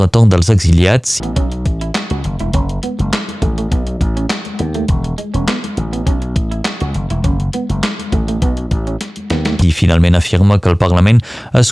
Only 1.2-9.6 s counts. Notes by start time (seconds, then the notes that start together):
Already playing: A1
1.23 B3, closed hi-hat
1.36 B1 C#4, kick, closed hi-hat, muted conga
1.52 muted clean electric guitar stroke, closed hi-hat
1.65 A1, kick, closed hi-hat, muted conga
1.81 E4, closed hi-hat
1.95 snare, clap, closed hi-hat, muted conga
2.10 C#2 F#4, closed hi-hat, high conga
2.24 F#1, muted clean electric guitar stroke, closed hi-hat, muted conga, low conga
2.39 E1 E4, closed hi-hat, high conga
2.53 F#1 C#4, kick, closed hi-hat, muted conga, low conga
2.69 closed hi-hat
2.83 B3, closed hi-hat, muted conga, high conga
2.99 F#1, muted clean electric guitar stroke, closed hi-hat, high conga
3.13 muted clean electric guitar stroke, snare, clap, closed hi-hat
3.28 closed hi-hat, high conga
3.42 A1 A3, kick, closed hi-hat, low conga
3.58 A3, closed hi-hat
3.72 B1 B3, kick, closed hi-hat
3.87 muted clean electric guitar stroke, closed hi-hat
4.01 A1, kick, closed hi-hat
4.17 C#4, closed hi-hat
4.30 muted clean electric guitar stroke, snare, clap, closed hi-hat
4.45 closed hi-hat, high conga
4.59 D#2 B3, closed hi-hat, low conga
4.74 A3, closed hi-hat, high conga
4.88 E1, kick, closed hi-hat, low conga
5.04 muted clean electric guitar stroke, closed hi-hat
5.18 G#3, closed hi-hat, high conga
5.34 E1 C#4, closed hi-hat, high conga
5.48 B3, snare, clap, closed hi-hat
5.63 muted clean electric guitar stroke, closed hi-hat, high conga
5.77 A1, closed hi-hat, low conga
5.93 B3, closed hi-hat
6.07 B1 C#4, kick, closed hi-hat, muted conga
6.22 muted clean electric guitar stroke, closed hi-hat
6.36 A1, kick, closed hi-hat
6.51 E4, closed hi-hat
6.65 snare, clap, closed hi-hat, muted conga
6.80 C#2 F#4, closed hi-hat, high conga
6.94 F#1, muted clean electric guitar stroke, closed hi-hat, muted conga, low conga
7.10 E1 E4, closed hi-hat, high conga
7.24 F#1 C#4, kick, closed hi-hat, low conga
7.40 closed hi-hat
7.53 B3, closed hi-hat, muted conga, high conga
7.69 F#1, muted clean electric guitar stroke, closed hi-hat, high conga
7.83 muted clean electric guitar stroke, snare, clap, closed hi-hat, muted conga
7.99 closed hi-hat, high conga
8.12 A1 A3, kick, closed hi-hat, muted conga, low conga
8.28 A3, closed hi-hat
8.42 B1 B3, kick, closed hi-hat, muted conga
8.57 muted clean electric guitar stroke, closed hi-hat
8.71 A1, kick, closed hi-hat, muted conga
8.87 C#4, closed hi-hat
9.01 muted clean electric guitar stroke, snare, closed hi-hat, muted conga
9.16 closed hi-hat, high conga
9.30 D#2 B3, snare, closed hi-hat, muted conga, low conga
9.45 A3, snare, closed hi-hat, high conga